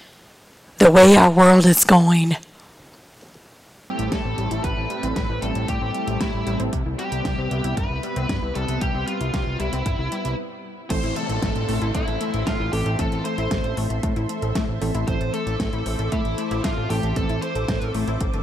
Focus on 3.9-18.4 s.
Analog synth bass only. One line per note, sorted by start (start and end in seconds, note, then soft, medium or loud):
3.99 4.09 A1 medium
4.12 4.22 A2 loud
4.25 4.35 A1 medium
4.38 4.48 A1 medium
4.51 4.61 A1 medium
4.64 4.74 A1 loud
4.77 4.87 A1 medium
5.03 5.13 A1 medium
5.16 5.26 A1 loud
5.29 5.39 A1 medium
5.42 5.53 A1 loud
5.56 5.66 A1 medium
5.69 5.79 A2 loud
5.82 5.92 A1 medium
6.08 6.18 A1 medium
6.21 6.31 A2 loud
6.34 6.44 A1 medium
6.47 6.57 A1 medium
6.60 6.70 A1 medium
6.73 6.83 C2 loud
6.86 6.96 C2 medium
7.12 7.22 C2 medium
7.25 7.35 C2 loud
7.38 7.48 C2 medium
7.51 7.61 C2 medium
7.64 7.74 C2 medium
7.77 7.87 G1 loud
7.90 8.00 C2 medium
8.16 8.26 C2 medium
8.29 8.39 G1 loud
8.43 8.53 C2 medium
8.56 8.66 C2 loud
8.69 8.79 C2 medium
8.82 8.92 C2 loud
8.95 9.05 C2 medium
9.21 9.31 C2 medium
9.34 9.44 C2 loud
9.47 9.57 C2 medium
9.60 9.70 C2 medium
9.73 9.83 C2 medium
9.86 9.96 G1 loud
9.99 10.09 C2 medium
10.25 10.35 C2 medium
10.90 11.00 A1 loud
11.03 11.13 A1 medium
11.29 11.39 A1 medium
11.43 11.53 A1 loud
11.56 11.66 A1 medium
11.69 11.79 A1 medium
11.82 11.92 A1 medium
11.95 12.05 A2 loud
12.08 12.18 A1 medium
12.34 12.44 A1 medium
12.47 12.57 A2 loud
12.60 12.70 A1 medium
12.73 12.83 A1 loud
12.86 12.96 A1 medium
12.99 13.09 A1 loud
13.12 13.22 A1 medium
13.38 13.48 A1 medium
13.51 13.61 A1 loud
13.64 13.74 A1 medium
13.77 13.87 A1 medium
13.90 14.00 A1 medium
14.03 14.13 A2 loud
14.16 14.26 A1 medium
14.42 14.52 A1 medium
14.55 14.66 A2 loud
14.69 14.79 A1 medium
14.81 14.92 A1 loud
14.95 15.05 A1 medium
15.08 15.18 A1 loud
15.21 15.31 A1 medium
15.47 15.57 A1 medium
15.60 15.70 A1 loud
15.73 15.83 A1 medium
15.86 15.96 A1 medium
15.99 16.09 A1 medium
16.12 16.22 A2 loud
16.25 16.35 A1 medium
16.51 16.61 A1 medium
16.64 16.74 A2 loud
16.77 16.87 A1 medium
16.90 17.00 A1 medium
17.03 17.13 A1 medium
17.16 17.26 A1 loud
17.29 17.39 A1 medium
17.55 17.66 A1 medium
17.69 17.79 A1 loud
17.82 17.92 A1 medium
17.95 18.05 A1 medium
18.08 18.18 A1 medium
18.21 18.31 A1 loud
18.34 18.43 G1 medium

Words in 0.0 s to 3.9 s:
the way our world is going,